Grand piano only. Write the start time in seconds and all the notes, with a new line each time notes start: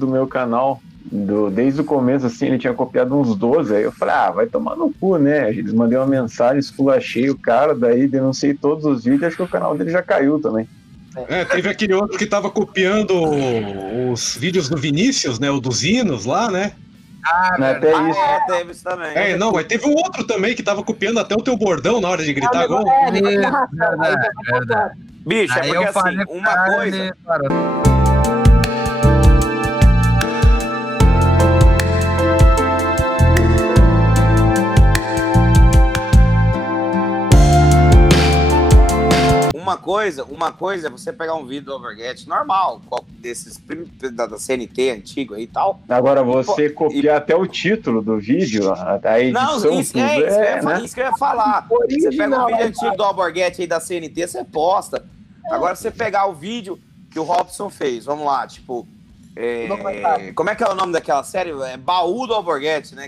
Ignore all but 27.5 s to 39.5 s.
Already playing: F3 A#3 C4 E4 G4 A4
27.83 C4 A4
29.03 A3 A#3 D4 E4
31.00 C4 A4
31.39 G3 A3 E4 C5
32.18 E4 C5
32.57 C4 A4
33.29 E4
33.36 A3 F4
33.69 B4
33.75 G3 C4 E4 C5
37.31 D3 A3 F4 C5 F5
37.91 D3 A3 F4 C5 G5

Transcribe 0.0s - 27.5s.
do meu canal. Do, desde o começo, assim, ele tinha copiado uns 12. Aí eu falei, ah, vai tomar no cu, né? Eles mandei uma mensagem, esculachei o cara, daí denunciei todos os vídeos, acho que o canal dele já caiu também. É, teve aquele outro que tava copiando os vídeos do Vinícius, né? O dos hinos lá, né? Ah, Não é até Ah, isso. é, teve isso também. É, não, mas teve um outro também que tava copiando até o teu bordão na hora de gritar gol. É, ele vai Isso, narrar, cara, aí verdade, vai Bicho, é Aí porque eu falei assim, uma cara, coisa, ele parou.